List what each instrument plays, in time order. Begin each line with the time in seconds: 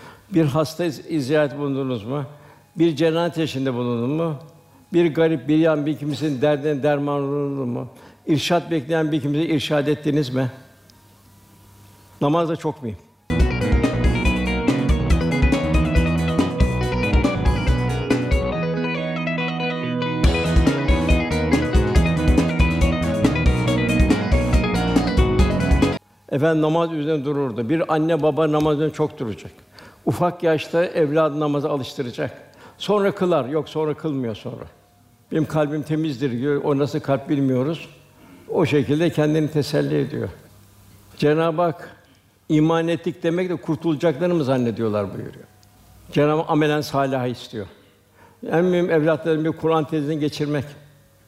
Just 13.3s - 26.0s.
Already playing: clean electric guitar A#2 E3 B3 D#4
13.39 picked electric bass B1, clean electric guitar B2 F#4, kick, closed hi-hat
13.51 picked electric bass B1, clean electric guitar A#4
13.61 picked electric bass G#2, clean electric guitar A#3 B4, closed hi-hat
13.72 clean electric guitar A#4, kick
13.84 clean electric guitar D#4 D#5, snare, closed hi-hat
13.93 picked electric bass A#1, clean electric guitar B4
14.04 clean electric guitar F#3 G#4, kick, open hi-hat
14.15 clean electric guitar A#4
14.25 picked electric bass B1, clean electric guitar E4 B4, kick, closed hi-hat
14.36 clean electric guitar F#4, closed hi-hat
14.46 clean electric guitar A#3 A#4, closed hi-hat
14.67 picked electric bass B2, clean electric guitar C#3 B4, snare, closed hi-hat
14.78 closed hi-hat
14.89 clean electric guitar D#3 C#5, kick, closed hi-hat
14.99 picked electric bass B1
15.10 picked electric bass E2, clean electric guitar E2 D#5, kick, closed hi-hat
15.21 picked electric bass E2, clean electric guitar B4, closed hi-hat
15.31 picked electric bass C#3, clean electric guitar B3 G#4, closed hi-hat
15.42 clean electric guitar B4, kick
15.52 clean electric guitar D#4 C#5, snare, closed hi-hat
15.63 picked electric bass D#2, closed hi-hat
15.74 clean electric guitar E3 D#5, kick, closed hi-hat
15.85 clean electric guitar E5, closed hi-hat
15.95 picked electric bass E2, clean electric guitar E4 B4, kick, closed hi-hat
16.06 clean electric guitar F#4 D#5, closed hi-hat
16.16 clean electric guitar B3 B4, closed hi-hat
16.28 clean electric guitar D#5, closed hi-hat
16.38 picked electric bass F#2, clean electric guitar B2 B4, snare, closed hi-hat
16.51 closed hi-hat
16.60 picked electric bass B1, clean electric guitar B2 B4, kick, open hi-hat
16.72 closed hi-hat
16.81 clean electric guitar B3 F#4, closed hi-hat
16.92 picked electric bass B1, clean electric guitar A#4
17.03 picked electric bass G#2, clean electric guitar D4 B4, closed hi-hat
17.13 clean electric guitar A#4, kick
17.24 clean electric guitar F#3 D5, snare, closed hi-hat
17.35 picked electric bass G#1, clean electric guitar B4
17.45 clean electric guitar G#4 B4, kick, open hi-hat
17.56 clean electric guitar A#4
17.67 picked electric bass B1, clean electric guitar B3 B4, kick, closed hi-hat
17.78 closed hi-hat
17.88 clean electric guitar F#2 G#4 A#4, closed hi-hat
18.10 picked electric bass B2, clean electric guitar D4 B4, snare, closed hi-hat
18.22 closed hi-hat
18.31 clean electric guitar B2 C#5, kick, closed hi-hat
18.42 picked electric bass B1
18.52 clean electric guitar E2 D#5
18.63 clean electric guitar B4
18.74 clean electric guitar B3 G#4
18.84 clean electric guitar B4
18.95 clean electric guitar D#4 C#5
19.16 clean electric guitar D#5
19.27 clean electric guitar E5
19.38 clean electric guitar F#4 B4
19.48 clean electric guitar D#5
19.60 clean electric guitar B3 B4
19.70 clean electric guitar D#5
19.83 clean electric guitar B2 B4
20.02 clean electric guitar B4
20.06 clean electric guitar D#4
20.23 picked electric bass E2, clean electric guitar E3 B3 C#5, kick, crash
20.28 clean electric guitar D#4 G#4
20.34 clean electric guitar B4
20.44 picked electric bass E2, clean electric guitar B3 D#5, closed hi-hat
20.56 picked electric bass E2, kick, closed hi-hat
20.66 picked electric bass C#3, clean electric guitar D#4 A#4, snare, closed hi-hat
20.78 clean electric guitar B4
20.88 picked electric bass E2, clean electric guitar B3 C#5, kick, open hi-hat
21.00 snare
21.09 clean electric guitar D#4 D#5, kick, closed hi-hat
21.20 clean electric guitar G#4
21.31 picked electric bass D#2, clean electric guitar B3 A#4, closed hi-hat
21.52 clean electric guitar B2 G#4, snare, closed hi-hat
21.62 clean electric guitar B4, closed hi-hat
21.73 picked electric bass G#2, clean electric guitar F#4, kick, closed hi-hat
21.86 snare
21.95 picked electric bass E2, clean electric guitar E2 D#4 G#4, kick, closed hi-hat
22.06 clean electric guitar D#5, closed hi-hat
22.16 picked electric bass D#2, clean electric guitar B3 B4, closed hi-hat
22.28 picked electric bass E2, kick, closed hi-hat
22.38 picked electric bass E2, clean electric guitar D#4 G#4, snare, closed hi-hat
22.48 clean electric guitar A#4, closed hi-hat
22.59 picked electric bass E2, clean electric guitar E3 B3 B4, kick, closed hi-hat
22.71 snare, closed hi-hat
22.81 clean electric guitar D#4 C#5, kick, closed hi-hat
22.93 clean electric guitar D#5
23.01 picked electric bass E2, clean electric guitar G#2 C#5, closed hi-hat
23.14 closed hi-hat
23.22 picked electric bass B1, clean electric guitar A#2 D#5, snare, closed hi-hat
23.33 picked electric bass D#2, clean electric guitar B4
23.46 picked electric bass B1, clean electric guitar B2 D#4 A#4, kick, open hi-hat
23.57 snare, closed hi-hat
23.66 picked electric bass B1, clean electric guitar A#3 C#5, closed hi-hat
23.78 clean electric guitar B4
23.87 picked electric bass B1, clean electric guitar D#4 D#5, closed hi-hat
23.99 picked electric bass B1, kick, closed hi-hat
24.09 picked electric bass G#2, clean electric guitar F#3 A#3 A#4, snare, closed hi-hat
24.21 clean electric guitar B4
24.31 picked electric bass B1, clean electric guitar D#4 C#5, kick, open hi-hat
24.53 clean electric guitar A#3 D#5, kick, closed hi-hat
24.64 clean electric guitar G#4
24.73 picked electric bass A#1, clean electric guitar F#2 F#4 A#4, closed hi-hat
24.86 snare
24.96 clean electric guitar G#4, snare, closed hi-hat
25.07 clean electric guitar B4, closed hi-hat
25.17 picked electric bass G#1, clean electric guitar B2 D#4 F#4, kick, closed hi-hat
25.39 picked electric bass F#1, clean electric guitar F#2 F#3 B3 C#4 E4 G#4, kick, closed hi-hat
25.50 clean electric guitar D#5, closed hi-hat
25.59 picked electric bass E1, clean electric guitar B3 B4, closed hi-hat
25.71 picked electric bass F#1, kick, closed hi-hat
25.81 picked electric bass F#1, clean electric guitar B3 G#4, snare, closed hi-hat
25.92 clean electric guitar C#4 A#4, closed hi-hat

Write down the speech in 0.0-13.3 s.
Bir hasta ziyaret bulundunuz mu? Bir cennet yaşında bulundun mu? Bir garip, bir yan bir kimsenin derdine derman olundu mu? İrşad bekleyen bir kimseye irşad ettiniz mi? Namaz da çok mühim.